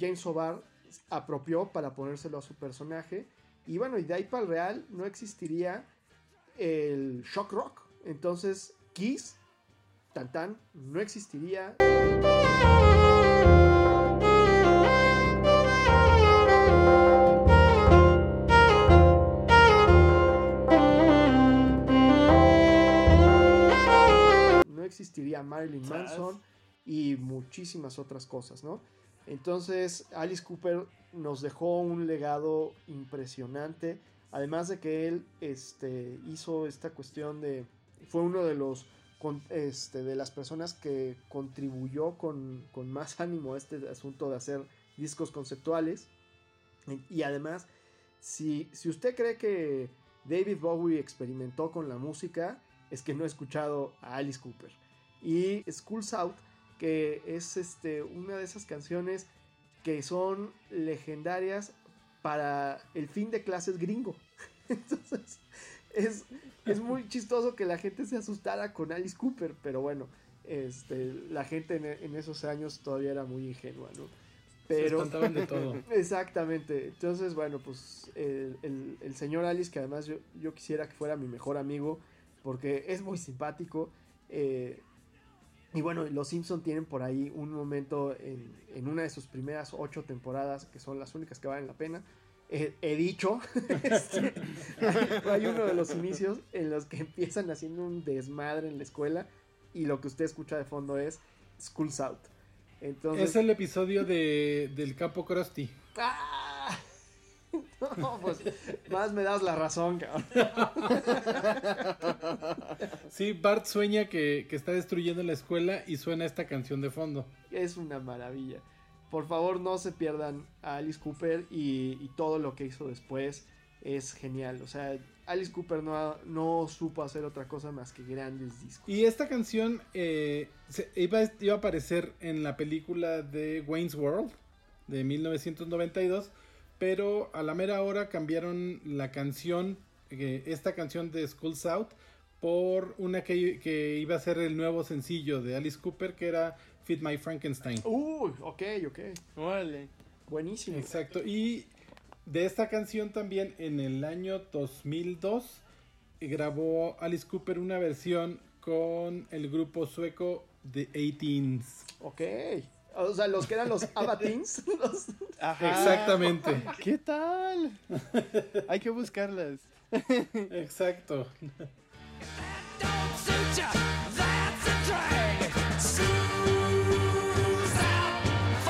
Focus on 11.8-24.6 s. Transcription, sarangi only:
Already playing: G4
12.23 D5
12.43 C5
12.62 A#4
12.81 G#4
12.91 G4 G#4
13.22 G4
13.43 F4
14.22 G#4
14.45 G4
14.63 F4
14.85 C5
15.45 D5
15.66 C5
15.86 A#4
16.08 G#4
16.47 G4
16.68 F4
17.48 A#4
17.69 G#4
17.90 F4
18.49 A#4
18.69 G#4
18.89 F4
19.49 A#4
19.68 G#4
19.87 F4
20.70 E4
20.79 D4
20.99 E4
21.09 D4
21.27 C4
21.88 C4
22.09 D4
22.30 E4
23.10 E4
23.21 F4
23.71 C5
23.89 A#4
24.08 G#4
24.30 G4
24.50 F4

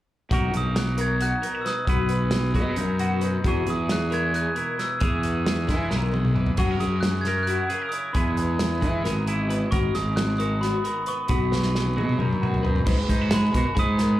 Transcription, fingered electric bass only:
0.31 B1
0.54 B1
1.87 B1
2.55 B2
2.77 F#2
3.45 E2
3.67 E2
5.01 E2
5.69 E3
5.91 B1
6.58 F#2
6.80 F#2
8.15 E2
8.82 E3
9.04 G#1
9.72 G#1
9.95 G#1
11.29 B1
11.97 B2
12.19 F#2
12.86 G#2
13.09 G#2
13.55 B2
13.76 G#2

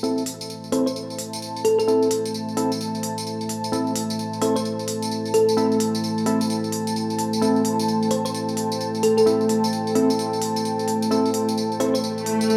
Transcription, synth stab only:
0.03 C4 E4 A4
0.72 C4 E4 A4
1.88 C4 E4 A4
2.57 C4 E4 A4
3.72 C4 E4 A4
4.41 C4 E4 A4
5.57 C4 E4 A4
6.26 C4 E4 A4
7.42 C4 E4 A4
9.26 C4 E4 A4
9.95 C4 E4 A4
11.11 C4 E4 A4
11.80 C4 E4 A4

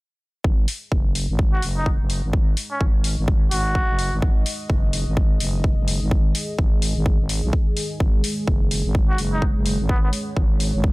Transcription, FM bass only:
0.44 G#1
0.92 F#1
1.30 G#1
1.63 F#1
2.00 F#1
2.24 G#1
2.81 G#1
3.19 G#1
3.51 G#1
3.89 F#1
4.13 G#1
4.22 G#1
4.70 F#1
5.08 G#1
5.40 F#1
5.78 F#1
6.02 G#1
6.59 G#1
6.97 G#1
7.20 G#1
7.44 B1
8.00 G#1
8.48 F#1
8.86 G#1
9.18 F#1
9.56 F#1
9.80 G#1
10.37 G#1
10.75 G#1

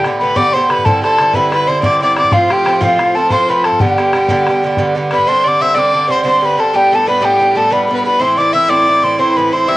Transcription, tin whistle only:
0.20 B5
0.36 D6
0.53 C6
0.72 B5
0.85 A5
1.04 A5
1.35 B5
1.53 B5
1.69 C6
1.86 D6
2.03 D6
2.18 D6
2.33 F5
2.53 G5
2.82 F5
3.15 A5
3.32 C6
3.50 B5
3.65 A5
3.81 G5
5.14 B5
5.29 C6
5.48 D6
5.62 E6
5.79 D6
6.11 C6
6.27 C6
6.45 B5
6.60 A5
6.76 G5
6.95 A5
7.09 B5
7.25 G5
7.57 A5
7.73 B5
7.85 B5
7.98 B5
8.06 B5
8.21 C6
8.38 D6
8.55 E6
8.70 D6
9.04 C6
9.20 C6
9.37 B5
9.53 C6
9.68 E6

